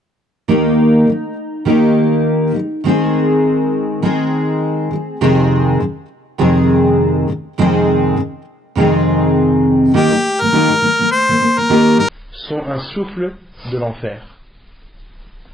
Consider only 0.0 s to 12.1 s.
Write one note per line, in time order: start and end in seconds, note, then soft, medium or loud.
0.48 1.07 D#3 medium
0.48 1.08 A#3 medium
0.48 1.66 D#4 medium
0.48 1.08 G4 medium
1.07 1.33 D#3 soft
1.07 1.34 A#3 soft
1.65 2.54 D#3 medium
1.65 2.55 A#3 medium
1.65 2.85 D#4 medium
1.65 2.55 G4 medium
2.54 2.80 D#3 soft
2.54 2.81 G#3 soft
2.84 4.02 D#3 medium
2.84 4.02 G#3 medium
2.84 4.03 C4 medium
2.84 4.03 G#4 medium
4.02 4.90 D#3 medium
4.02 4.93 G#3 medium
4.02 5.21 C4 medium
4.02 5.22 G#4 medium
4.91 5.16 D#3 soft
4.91 5.17 G#3 soft
5.21 5.79 F2 medium
5.21 5.79 C3 medium
5.21 5.81 D#3 medium
5.21 5.80 G#3 medium
5.21 5.80 C4 medium
5.21 5.80 G#4 medium
5.80 6.05 F2 soft
5.80 6.05 C3 soft
5.80 6.06 D#3 soft
6.38 7.27 F2 medium
6.38 7.27 C3 medium
6.38 7.29 D#3 medium
6.38 7.28 G#3 medium
6.38 7.28 C4 medium
6.38 7.28 G#4 medium
7.28 7.52 F2 soft
7.28 7.53 C3 soft
7.28 7.53 D#3 soft
7.58 8.15 F2 medium
7.58 8.16 C3 medium
7.58 8.18 D#3 medium
7.58 8.17 G#3 medium
7.58 8.17 C4 medium
7.58 8.17 G#4 medium
8.16 8.41 F2 soft
8.16 8.41 C3 medium
8.16 8.42 D#3 medium
8.75 9.93 F2 medium
8.75 9.93 C3 medium
8.75 9.93 D#3 medium
8.75 9.94 G#3 medium
8.75 9.94 C4 medium
8.75 9.95 G#4 medium
9.94 10.10 D#3 medium
9.94 10.11 A#3 medium
9.94 10.11 D#4 medium
9.94 10.42 G4 medium
9.94 10.12 G4 medium
10.11 10.33 D#3 soft
10.11 10.34 A#3 soft
10.41 10.51 D#3 soft
10.41 10.52 A#3 soft
10.41 11.11 A#4 medium
10.52 10.68 D#3 medium
10.52 10.70 A#3 medium
10.52 10.71 D#4 medium
10.52 10.71 G4 medium
10.70 10.80 D#3 soft
10.70 10.82 A#3 soft
10.82 10.98 D#3 soft
10.82 11.00 A#3 medium
10.99 11.22 D#3 soft
10.99 11.22 A#3 soft
11.12 11.60 C5 medium
11.29 11.39 D#3 soft
11.29 11.41 A#3 soft
11.40 11.56 D#3 soft
11.40 11.59 A#3 medium
11.58 11.68 D#3 soft
11.58 11.69 A#3 soft
11.58 11.99 A#4 medium
11.69 11.98 D#3 medium
11.69 12.00 A#3 medium
11.69 12.00 D#4 medium
11.69 12.00 G4 medium
11.99 12.09 D#3 medium
11.99 12.09 G#3 medium
11.99 12.09 A#4 medium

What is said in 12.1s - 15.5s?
sont un souffle de l'enfer.